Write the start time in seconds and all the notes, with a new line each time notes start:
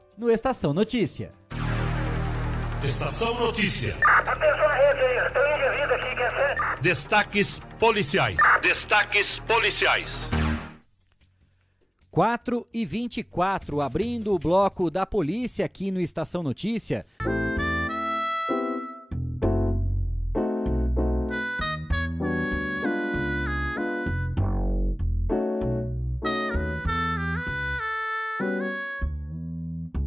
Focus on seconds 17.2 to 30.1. Already playing: A1
17.24 A3 C4 E4 G4 C5
17.57 E2 D5
17.89 E5
18.48 B3 C4 E4 G4
19.11 E1
19.42 F#1 A3 C4 E4 F#4
20.04 E1
20.35 A3 C4 D#4 F#4
20.66 B1
20.96 A3 C4 D#4 F#4
21.31 B4
21.59 D#2 D#5
21.90 E2 C#5
22.20 G3 B3 D4 F#4 C#5
22.52 D2
22.82 G#3 B3 D4 F4 B4
23.14 C#2
23.47 G#4
23.75 G#3 B3 D4 F4 B4
24.06 F1
24.37 F#1
24.99 E1
25.29 A3 C#4 D#4 F#4
25.61 B1
26.22 A3 C#4 D#4 F#4 D#5
26.50 D#2 A#4
26.56 B4
26.85 E2 A4
27.17 G4
27.36 B4
27.47 C#2
27.80 A4
28.39 G3 B3 C#4 F#4 B4
28.61 C#5
29.01 D2
29.32 E2
29.94 C#2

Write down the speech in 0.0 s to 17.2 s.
no Estação Notícia. Estação Notícia. Atenção à rede aí, estou indivíduo aqui, quer ser? Destaques policiais. Destaques policiais. 4 e 24, abrindo o bloco da polícia aqui no Estação Notícia.